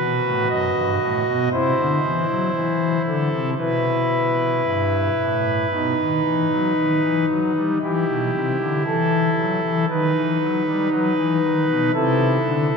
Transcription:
Already playing: F#4 B4
0.00 B2
0.24 A2
0.49 F#2 D#5
0.76 G2
1.01 A2
1.26 B2
1.52 C3 E4 C5
1.77 D3
2.03 E3
2.29 F#3
2.54 E3
3.06 D3 A4
3.32 C3
3.58 B2 E4 B4
4.64 G2
5.18 A2
5.71 B2 D#4
5.98 D#3
6.24 E3
6.51 F#3
6.77 D#3
7.02 E3
7.30 F#3
7.55 G3
7.82 E3 E4 G4
8.08 B2
8.34 C3
8.59 D3
8.86 E3 A4
9.38 F#3
9.64 E3
9.90 D#3 D#4 B4
10.16 E3
10.41 F#3
10.66 G3
10.92 F#3 B4
11.17 E3
11.43 D#3
11.68 B2
11.94 C3 E4 A4
12.46 D3
12.72 E3

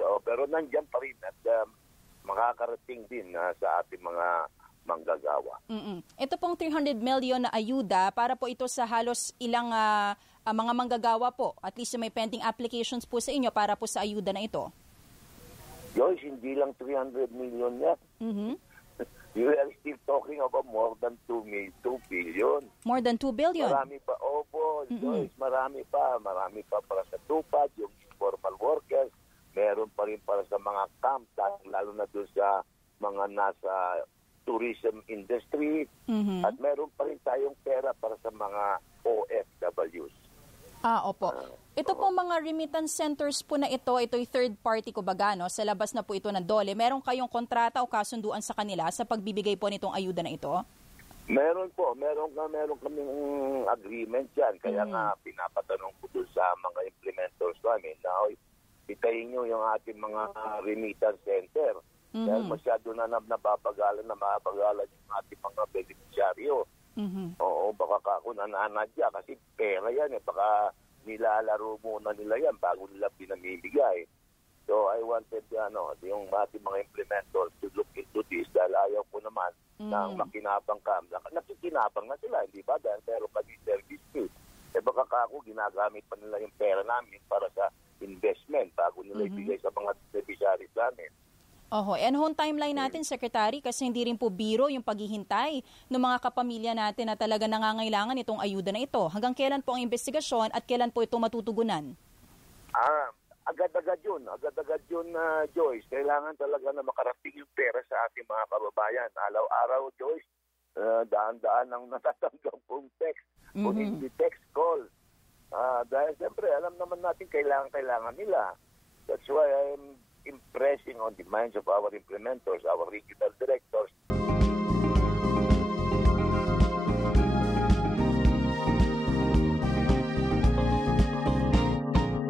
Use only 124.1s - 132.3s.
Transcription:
Already playing: F3 G#3 D#4 F4 G4 C5 D#5 C6
124.13 muted clean electric guitar stroke, open hi-hat
124.27 G#1 F3 G#3 D#4 G4, closed hi-hat
124.40 G#3 D#4 G4, kick, snare, closed hi-hat
124.55 muted clean electric guitar stroke
124.66 A#1 F3 G#3 D#4 F4, muted clean electric guitar stroke, open hi-hat
124.75 G4
124.82 G#3 D#4 G4, closed hi-hat
124.95 G#1 G#3 D#4 G4, kick, closed hi-hat
125.10 muted clean electric guitar stroke
125.21 C2 F3 G#3 D#4 G4, muted clean electric guitar stroke, open hi-hat
125.36 G#3 D#4 G4, closed hi-hat
125.49 F2 G#3 D#4 G4, kick, snare, closed hi-hat
125.64 muted clean electric guitar stroke
125.77 F1, muted clean electric guitar stroke, open hi-hat
125.91 G1 F3 G#3 D#4 G4, closed hi-hat
126.03 F1 F3 G#3 D#4 G4 F5, kick, closed hi-hat
126.18 G#3 D#4 G4
126.31 G#3 D#4 G4, open hi-hat
126.45 G#1 F3 G#3 D#4 G4, muted clean electric guitar stroke, closed hi-hat
126.60 muted clean electric guitar stroke, kick, snare, closed hi-hat
126.76 muted clean electric guitar stroke
126.85 A#1 F3 G#3 D#4 G4, open hi-hat
127.01 G#3 D#4 G4, snare, closed hi-hat
127.15 C2 G#3 D#4 G4 G#4 G#5, kick, closed hi-hat
127.30 muted clean electric guitar stroke
127.41 A#1 F3 G#3 D#4 G#4, muted clean electric guitar stroke, open hi-hat
127.57 G#3 D#4 G4, closed hi-hat
127.69 G#1, muted clean electric guitar stroke, kick, snare, closed hi-hat
127.85 G#3 D#4 G4
127.96 C2 D#3 A#3 C4 D#4 G4 A#4 C5 A#5, open hi-hat
128.12 muted clean electric guitar stroke, closed hi-hat
128.25 A#3 D#4 G4, kick, closed hi-hat
128.41 muted clean electric guitar stroke
128.51 muted clean electric guitar stroke, open hi-hat
128.65 A#1 D#3 A#3 C4 D#4 G4, closed hi-hat
128.69 A#3
128.80 A#3 D#4 G4, kick, snare, closed hi-hat
128.95 muted clean electric guitar stroke
129.07 C2 D#3 A#3 C4 G4, muted clean electric guitar stroke, open hi-hat
129.20 A#3 D#4 G4, closed hi-hat
129.34 D#2 A#3 D#4 G4, kick, closed hi-hat
129.50 muted clean electric guitar stroke
129.61 C2 D#3 A#3 C4 G4 G5, muted clean electric guitar stroke, open hi-hat
129.76 A#3 D#4 G4, closed hi-hat
129.89 C3 A#3 D#4 G4, kick, snare, closed hi-hat
130.02 muted clean electric guitar stroke
130.16 C2, muted clean electric guitar stroke, open hi-hat
130.31 G#1 D#3 A#3 C4 D#4 G4, closed hi-hat
130.43 A#1 D3 A#3 C4 G#4 D5 G#5, muted clean electric guitar stroke, kick, closed hi-hat
130.58 D4 G#4 C5
130.70 D4 G#4 C5, open hi-hat
130.85 A#1 D3 A#3 C4 G#4, muted clean electric guitar stroke, closed hi-hat
130.99 muted clean electric guitar stroke, kick, snare, closed hi-hat
131.13 muted clean electric guitar stroke
131.25 C2 D3 A#3 C4 D4 G#4 C5, open hi-hat
131.40 D4 G#4 C5, closed hi-hat
131.52 A#1 D3 A#3 C4 D4 G#4 A#4 C5 A#5, kick, snare, crash
131.94 A#1 D3 A#3 C4 D4 G#4 A#4 C5 A#5, kick, snare

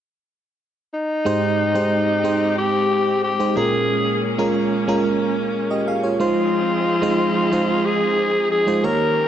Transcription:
0.94 D#4
1.25 G#2 G#3 C4 D#4 G4 C5
1.74 G#3 D#4 G4 C5
2.24 G#3 D#4 G4 C5
2.58 G4
3.23 G4
3.39 G#3 D#4 G4 C5
3.56 A#2 G#3 A#3 C#4 F4 G#4 A#4
4.38 G#3 C#4 F4 A#4
4.87 G#3 C#4 F4 A#4
5.70 G4 D#5
5.87 G#4 F5
6.03 F4 C#5
6.19 F3 G#3 C4 D#4 F4 G#4 C5
7.02 G#3 D#4 F4 C5
7.52 G#3 D#4 F4 C5
7.85 G#4
8.51 G#4
8.66 G#3 D#4 F4 C5
8.83 D#3 A#3 C#4 D#4 G4 A#4 C#5

